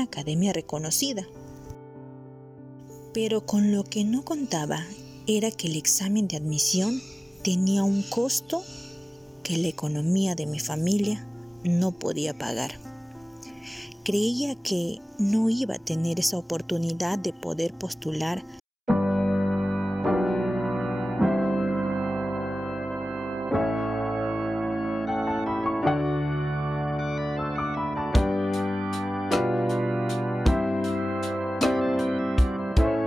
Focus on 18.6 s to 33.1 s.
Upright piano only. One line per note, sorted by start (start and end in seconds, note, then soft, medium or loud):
18.88 20.01 G1 soft
18.88 20.01 G2 soft
18.88 20.05 B3 soft
18.88 20.02 D4 soft
18.88 20.04 G4 soft
18.88 20.06 B4 soft
18.88 20.05 D5 medium
20.04 21.17 B1 medium
20.04 21.17 B2 medium
20.04 21.21 D4 medium
20.04 21.21 F4 soft
20.04 21.20 G4 soft
20.04 20.12 A#4 soft
20.04 21.22 D5 medium
20.12 21.25 B4 medium
21.19 23.49 G1 soft
21.19 23.49 G2 soft
21.19 23.48 C4 soft
21.19 23.48 E4 soft
21.19 23.49 G4 soft
21.19 23.49 C5 soft
21.24 23.50 E5 medium
23.51 25.80 A1 soft
23.51 25.80 A2 medium
23.51 25.79 C#4 medium
23.51 25.80 E4 soft
23.51 25.80 A4 soft
23.51 25.81 C#5 soft
23.55 25.81 E5 medium
25.08 25.26 G5 soft
25.27 25.45 A5 soft
25.47 25.65 B5 soft
25.66 26.02 C#6 soft
25.83 28.12 D2 medium
25.83 28.12 D3 medium
25.83 28.11 D4 medium
25.83 28.11 F#4 soft
25.83 28.12 A4 soft
25.83 28.12 D5 soft
25.87 28.13 F#5 medium
27.39 27.57 E6 soft
27.58 27.76 D6 soft
27.77 27.95 B5 soft
27.97 28.33 A5 soft
28.14 29.27 G2 soft
28.14 29.18 D4 medium
28.14 29.18 G4 medium
28.14 29.18 B4 medium
28.14 29.18 D5 medium
28.14 29.19 G5 medium
29.31 30.42 B2 medium
29.31 30.33 F4 medium
29.31 30.34 G4 medium
29.31 30.34 B4 medium
29.31 30.34 D5 medium
29.31 30.34 F5 medium
30.45 31.58 G2 medium
30.45 31.49 C4 medium
30.45 31.49 E4 medium
30.45 31.49 G4 medium
30.45 31.49 C5 medium
30.45 31.50 E5 medium
31.61 32.64 C4 medium
31.61 32.64 E4 medium
31.61 32.65 G4 medium
31.61 32.65 C5 medium
31.61 32.65 D5 medium
32.77 33.06 A2 medium
32.77 33.06 C#4 medium
32.77 33.06 E4 medium
32.77 33.06 A4 medium
32.77 32.84 C5 medium
32.77 33.06 E5 medium
32.85 33.06 C#5 medium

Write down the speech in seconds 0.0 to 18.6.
academia reconocida. Pero con lo que no contaba era que el examen de admisión tenía un costo que la economía de mi familia no podía pagar. Creía que no iba a tener esa oportunidad de poder postular